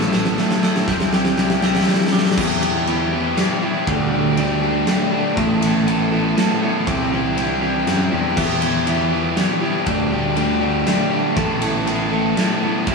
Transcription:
Already playing: A1 A2 A3 B3 E4 A4 E6
0.01 snare
0.13 A3 B3 E4 A4 E6, snare
0.25 snare
0.38 A3 B3 E4 A4, snare
0.51 snare
0.63 A3 B3 E4 A4 E6, snare
0.76 snare
0.88 C2 C3 G3 C4 E4 G4 G6, kick, snare
1.00 snare
1.12 C3 G3 C4 E4 G4, snare
1.25 snare
1.37 C3 G3 C4 D4 E4 G4 G6, snare
1.50 snare
1.62 C3 G3 C4 E4 G4 E6, snare
1.75 snare
1.81 snare
1.87 C3 G3 C4 E4 G4, snare
1.94 snare
2.00 snare
2.07 snare
2.13 C3 G3 C4 E4 G4 D6, snare
2.19 snare
2.25 snare
2.31 snare
2.37 E2 E3 B3 E4 G4, kick, crash
2.62 E3 B3 E4 G4, ride
2.87 E3 B3 E4 G4, ride
3.12 E3 B3 E4 G4
3.37 E3 G3 B3 E4 G4, snare, ride
3.62 E3 B3 E4 G4
3.87 D2 D3 G3 A3 D4 G4, kick, ride
4.12 D3 A3 D4 G4
4.37 G3 A3 D4 G4, ride
4.62 D3 G3 A3 D4 G4
4.87 G3 A3 D4 G4, snare, ride
5.12 D3 G3 A3 D4 G4
5.37 A1 A2 A3 B3 E4 A4, kick, ride
5.62 E3 B3 E4 A4, ride
5.86 A3 B3 E4 A4, ride
6.12 E3 A3 B3 E4 A4
6.37 A3 B3 E4 A4, snare, ride
6.62 A3 B3 E4 A4
6.86 C2 C3 G3 C4 E4 G4, kick, ride
7.12 E3 C4 E4 G4
7.36 G3 C4 D4 E4 G4, ride
7.62 C3 E3 G3 C4 E4 G4
7.87 F#2 G3 C4 E4 G4, snare, ride
8.11 E2 C3 G3 C4 D4 E4 G4
8.37 E2 E3 B3 E4 G4, kick, crash
8.62 E3 B3 E4 G4, ride
8.86 E3 B3 E4 G4, ride
9.11 E3 B3 E4 G4
9.37 E3 G3 B3 E4 G4, snare, ride
9.61 E3 B3 E4 G4
9.86 D2 D3 G3 A3 D4 G4, kick, ride
10.11 D3 A3 D4 G4
10.36 G3 A3 D4 G4, ride
10.61 D3 G3 A3 D4 G4
10.86 G3 A3 D4 G4, snare, ride
11.11 D3 G3 A3 D4 G4
11.36 A1 A2 A3 B3 E4 A4, kick, ride
11.61 E3 B3 E4 A4, ride
11.86 A3 B3 E4 A4, ride
12.11 E3 A3 B3 E4 A4
12.37 A3 B3 E4 A4, snare, ride
12.62 A3 B3 E4 A4
12.87 C2 C3 G3 C4 E4 G4, kick, ride

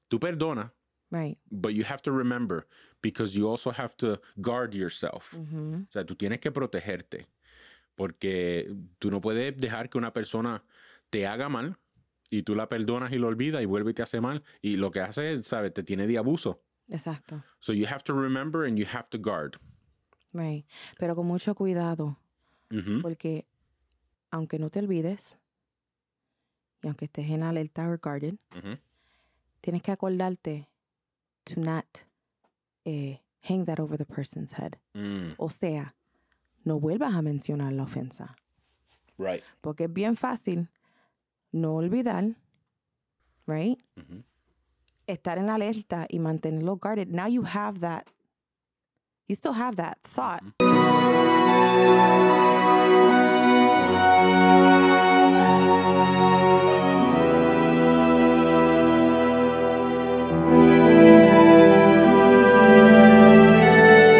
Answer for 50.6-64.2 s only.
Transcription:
Already playing: F#3 B3 B4 F#5 D#6
50.70 B2 D#3 F#4 B4 B5
50.97 F#3
51.10 E3
51.22 B4
51.49 F#3 F#4 B4 F#5 A5
51.76 B4
51.89 E4
52.02 B3
52.28 F#3 D#4 F#4 B4 B5
52.55 B3
52.69 D#4
52.82 B4
53.08 B3 D#4 F#4 B4 F#5
53.35 B4
53.61 B3
53.85 F#2 F#3 C#4 F#4 A#4 F#5
54.13 C#4
54.39 A#4
54.65 F#5
54.92 A#4
55.18 C#4
55.45 C#3 F#3 C#4 F#4 A#4 A#5
55.72 C#4
56.00 A#4
56.28 F#5
56.55 A#4
56.69 D#5
56.82 C#4
57.10 E2 B3 E4 G4 B4 E5
57.39 E4
57.68 B4
57.97 E5
58.26 B4
58.53 E4
58.80 B2
59.08 E4
59.36 B4
59.64 B5
59.92 B4
60.20 E4
60.30 E2
60.34 B3
60.38 G4
60.43 B3 E4 B4
60.47 E1 G3 B4 G5
60.87 A3
61.27 G3 B4 A5
61.68 G5
62.06 B3 G4 B4 E5
62.47 A3
62.85 D5
63.25 E5
63.63 G3 A4 B4 E5 F#5

